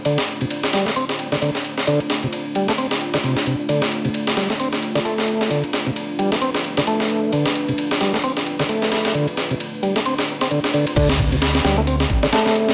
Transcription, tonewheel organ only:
X:1
M:4/4
L:1/16
Q:"Swing 16ths" 1/4=132
K:Ddor
V:1 name="Tonewheel organ" clef=bass
D, z2 C, z2 G, A, C z2 D, D, z3 | D, z2 C, z2 G, A, C z2 D, C, z C, z | D, z2 C, z2 G, A, C z2 D, A,4 | D, z2 C, z2 G, A, C z2 D, A,4 |
D, z2 C, z2 G, A, C z2 D, A,4 | D, z2 C, z2 G, A, C z2 C D, z D, z | D, z2 C, z2 G, A, C z2 D, A,4 |]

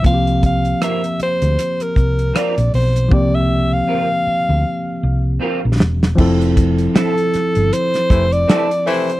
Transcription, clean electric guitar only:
X:1
M:4/4
L:1/8
Q:"Swing 16ths" 1/4=78
K:F
V:1 name="Clean electric guitar"
z2 [CFB] z3 [CFB] z | z2 [CFB] z3 [CFB] z | z2 [CEA] z3 [CEA] z |]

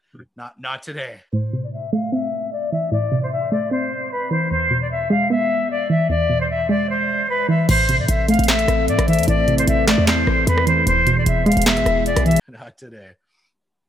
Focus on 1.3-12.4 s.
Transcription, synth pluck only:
X:1
M:4/4
L:1/8
Q:1/4=151
K:Am
V:1 name="Synth pluck" clef=bass
A,, C,2 A, C3 E, | A,, C,2 A, C3 E, | E,, B,,2 ^G, B,3 E, | E,, B,,2 ^G,4 E, |
A,, C,2 A, C3 E, | A,, C,2 A, C3 E, | E,, B,,2 ^G, B,3 E, |]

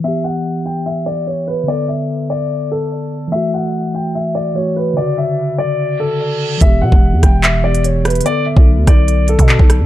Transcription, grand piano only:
X:1
M:4/4
L:1/8
Q:1/4=146
K:Edor
V:1 name="Grand piano"
e f2 g e d c B | d e2 d2 A3 | e f2 g e d c B | d e2 d2 A3 |
e f2 g e d c B | d e2 d2 A3 |]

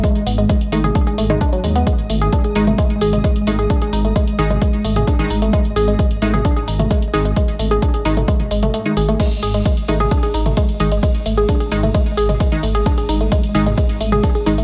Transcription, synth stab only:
X:1
M:4/4
L:1/16
Q:1/4=131
K:none
V:1 name="Synth stab" clef=bass
z6 [^D,^G,^D] z4 [D,G,D] z4 | z6 [^D,^G,^D] z6 z [D,G,D] z | z6 [^D,^G,^D] z6 [D,G,D] z2 | z6 [^D,^G,^D] z6 z [D,G,D] z |
z6 [^D,^G,^D] z6 [D,G,D] z2 | z6 [^D,^G,^D] z6 z [D,G,D] z | z6 [^D,^G,^D] z6 [D,G,D] z2 | z6 [^D,^G,^D] z6 z [D,G,D] z |]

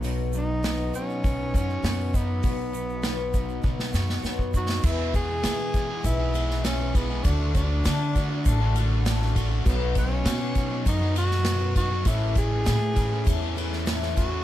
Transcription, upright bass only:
X:1
M:4/4
L:1/8
Q:1/4=100
K:E
V:1 name="Upright bass" clef=bass
B,,,3 z B,,, F,, F,,2 | B,,,4 B,,, F,, F,,2 | E,,2 E,2 B,,,4 | =D,,2 =D,2 A,,,4 |
B,,,2 B,,2 F,,4 | A,,,2 A,,2 E,,4 |]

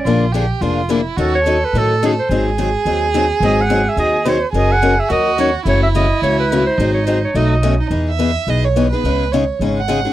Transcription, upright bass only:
X:1
M:4/4
L:1/8
Q:"Swing" 1/4=214
K:G#phr
V:1 name="Upright bass" clef=bass
^A,,,4 ^E,,,4 | D,,4 A,,4 | G,,,4 D,,4 | G,,,4 D,,4 |
F,,,4 D,,4 | F,,,4 C,,4 | G,,,4 B,,,4 | [K:E] E,,4 B,,,4 |
C,,4 G,,,4 |]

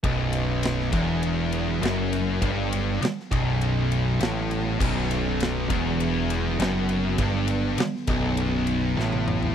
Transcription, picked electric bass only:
X:1
M:4/4
L:1/8
Q:1/4=100
K:Bm
V:1 name="Picked electric bass" clef=bass
B,,,,3 E,,,3 F,,,2 | G,,,2 z B,,,,3 A,,,2 | B,,,,3 E,,,3 F,,,2 | G,,,2 z B,,,,3 A,,,2 |]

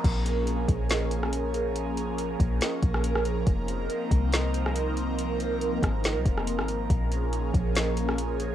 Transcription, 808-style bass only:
X:1
M:4/4
L:1/16
Q:1/4=140
K:Bbm
V:1 name="808-style bass" clef=bass
B,,,6 B,,,8- B,,,2- | B,,,6 B,,,2 z2 B,,,6 | F,,,4 z2 C,,8- C,,2- | C,,6 A,,,3 C,, F,,,3 A,,,3 |
B,,,6 B,,,8- B,,,2 |]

